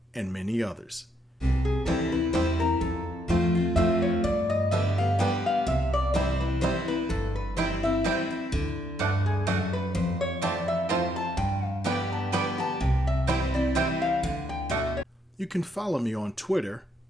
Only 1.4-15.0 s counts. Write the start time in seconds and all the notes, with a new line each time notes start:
1.40 C2 C3 G4
1.65 G#4
1.85 D2 E3 G3 C4 E4 A4
2.12 C4 E4 B4
2.33 E2 E3 G3 C4 E4 C5
2.60 C4 E4 A#4
2.81 F2 A4
3.28 E2 F3 A3 C4 F4
3.55 C4 F4
3.75 F2 F3 A3 C4 F4 E5
4.02 C#5
4.23 G2 D5
4.50 D#5
4.71 D3 G3 B3 D4 G4 E5
4.98 B3 G4 F5
5.19 D3 G3 B3 D4 G4 G5
5.46 F5
5.67 C2 C3 E5
5.93 D5
6.14 E3 G3 C4 E4 C5
6.41 B4
6.61 E3 G3 C4 E4 C5
6.88 C4 E4 B4
7.09 G1 G2 A4
7.36 B4
7.57 E3 G3 C4 E4 C5 G5
7.83 C4 E4 E5
8.04 E3 G3 C4 E4 C5 G5
8.31 C4 E4
8.52 D2 D3
8.99 G2 A3 D4 F#4 D5 F#5
9.26 G#4
9.47 F#2 A3 D4 F#4 A4 D5 F#5
9.73 B4
9.95 F2 C5
10.21 C#5
10.42 E3 A3 C4 F4 C5 D5 A5
10.68 E5
10.89 F2 A3 C4 F4 C5 F5 A5
11.16 A5
11.37 G2 G5
11.64 F5
11.84 D3 G3 B3 D4 G4 D5 G5
12.12 A5
12.32 D3 G3 B3 D4 G4 D5 G5 B5
12.58 B3 G4 A5
12.81 C2 C3 G5
13.07 E5
13.27 E3 G3 C4 E4 C5 G5
13.54 C4 E4 D5
13.75 E3 G3 C4 E4 C5 E5 G5
14.02 F5
14.23 D2 D3 F#5
14.49 G5
14.69 B2 A3 D4 F#4 D5 E5 F#5
14.97 C#5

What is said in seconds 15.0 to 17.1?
You can follow me on Twitter,